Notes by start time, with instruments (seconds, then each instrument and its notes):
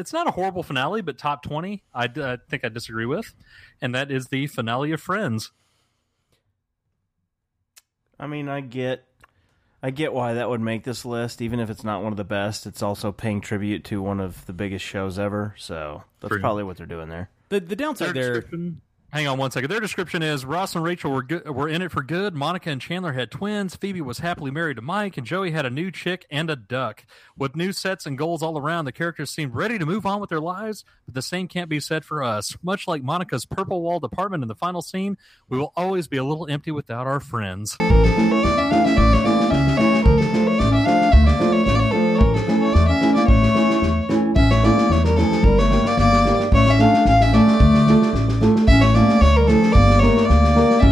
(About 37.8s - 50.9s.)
Already playing: clarinet F3, fiddle A4
37.90 upright bass A1, clarinet E3, fiddle A#4, kick
38.04 clarinet F3, fiddle A4, snare
38.16 nylon-string guitar E3 A3 C#4 E4, snare
38.31 clarinet A3, fiddle C#5
38.43 upright bass E2, clarinet A3, fiddle D5, snare
38.57 clarinet C#4, fiddle E5
38.69 nylon-string guitar E3 A3 C#4 E4, clarinet D4, fiddle F5, snare
38.84 clarinet C#4, fiddle E5, snare
38.96 upright bass A1, clarinet A3, fiddle D5, kick
39.11 clarinet A3, fiddle C#5, snare
39.24 nylon-string guitar E3 A3 C#4 E4, clarinet A#3, fiddle D5, snare
39.40 snare
39.50 upright bass C#2, clarinet C#4, fiddle E5, snare
39.67 snare
39.77 nylon-string guitar E3 A3 C#4 E4, clarinet A3, fiddle C#5, snare
39.94 snare
40.03 upright bass D2, clarinet F3, fiddle A#4, kick
40.18 clarinet F3, fiddle A4, snare
40.32 nylon-string guitar F3 A3 D4 F4, snare
40.44 clarinet A3, fiddle C#5
40.57 upright bass A1, clarinet A3, fiddle D5, snare
40.71 clarinet C#4, fiddle E5
40.84 nylon-string guitar F3 A3 D4 F4, clarinet D4, fiddle F5, snare
41.01 snare
41.11 upright bass D2, clarinet A3, fiddle E5, kick
41.25 clarinet A#3, fiddle D5, snare
41.39 nylon-string guitar F3 A3 D4 F4, snare
41.52 clarinet A3, fiddle C#5
41.65 upright bass A1, clarinet A3, fiddle C#5, snare
41.75 clarinet A#3, fiddle D5
41.79 clarinet A3, fiddle C#5
41.91 nylon-string guitar F3 A3 D4 F4, clarinet F3, fiddle A4
42.15 clarinet A3, fiddle A#4 C#5
42.20 upright bass A1, clarinet E3, kick
42.34 clarinet F3, fiddle A4, snare
42.47 nylon-string guitar E3 A3 C#4 E4, snare
42.61 clarinet A3, fiddle C#5
42.73 upright bass E2, clarinet A3, fiddle D5, snare
42.87 clarinet C#4, fiddle E5
43.00 nylon-string guitar E3 A3 C#4 E4, snare
43.14 clarinet A#3, fiddle D5, snare
43.27 upright bass A1, clarinet A3, fiddle C#5, kick
43.43 snare
43.54 nylon-string guitar E3 A3 C#4 E4, snare
43.70 snare
43.82 upright bass E2, snare
44.09 nylon-string guitar E3 A3 C#4 E4, snare
44.36 upright bass A1, clarinet C#4, fiddle E5, kick
44.51 clarinet A3, fiddle C#5, snare
44.62 nylon-string guitar E3 A3 C#4 E4, clarinet A#3, fiddle D5, snare
44.78 snare
44.90 upright bass E2, clarinet A3, fiddle C#5, snare
45.05 clarinet G3, fiddle A#4, snare
45.17 nylon-string guitar E3 A3 C#4 E4, clarinet F3, fiddle A4, snare
45.32 snare
45.43 upright bass G1, clarinet G3, fiddle A#4, kick
45.58 clarinet A3, fiddle C#5, snare
45.70 nylon-string guitar G3 A#3 D4 G4, snare
45.85 clarinet A#3, fiddle D5, snare
45.97 upright bass G1, clarinet A#3, fiddle D5, snare
46.13 snare
46.25 nylon-string guitar G3 A#3 D4 G4, snare
46.40 snare
46.52 upright bass A1, clarinet A3, fiddle C#5, kick
46.67 clarinet C#4, fiddle E5, snare
46.79 nylon-string guitar A3 C#4 E4 A4, clarinet D4, fiddle F5, snare
46.94 snare
47.05 upright bass A1, clarinet C#4, fiddle F5, snare
47.21 clarinet C#4, fiddle E5, snare
47.33 clarinet A3, nylon-string guitar A3 C#4 E4 A4, fiddle D5, snare
47.48 snare
47.60 upright bass D2, kick
47.74 snare
47.87 nylon-string guitar A3 D4 F4 A4, snare
48.02 snare
48.13 upright bass A1, snare
48.28 snare
48.41 nylon-string guitar A3 D4 F4 A4, snare
48.56 snare
48.67 upright bass A1, clarinet C#4, fiddle E5, kick
48.81 clarinet A3, fiddle C#5, snare
48.94 nylon-string guitar A3 C#4 E4 A4, clarinet A#3, fiddle D5, snare
49.09 snare
49.21 upright bass D2, clarinet A3, fiddle C#5, snare
49.37 clarinet G3, fiddle A#4
49.47 clarinet F3, nylon-string guitar A3 C#4 E4 A4, fiddle A4, snare
49.63 snare
49.72 upright bass G1, clarinet A#3, fiddle D5, kick
49.90 snare
49.99 clarinet A3, nylon-string guitar A#3 D4 G4 A#4, fiddle C#5, snare
50.17 snare
50.25 clarinet A#3, fiddle D5
50.30 upright bass D2, snare
50.44 snare
50.55 nylon-string guitar A#3 D4 G4 A#4, snare
50.70 snare
50.80 upright bass A1, clarinet C#4, fiddle E5, kick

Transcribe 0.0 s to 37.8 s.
It's not a horrible finale, but top 20, I d- I think I disagree with. And that is the finale of Friends. I mean, I get, I get why that would make this list, even if it's not one of the best. It's also paying tribute to one of the biggest shows ever, so that's True. probably what they're doing there. The the downside there. Hang on one second. Their description is Ross and Rachel were good, were in it for good. Monica and Chandler had twins. Phoebe was happily married to Mike, and Joey had a new chick and a duck. With new sets and goals all around, the characters seemed ready to move on with their lives. But the same can't be said for us. Much like Monica's purple walled apartment in the final scene, we will always be a little empty without our friends.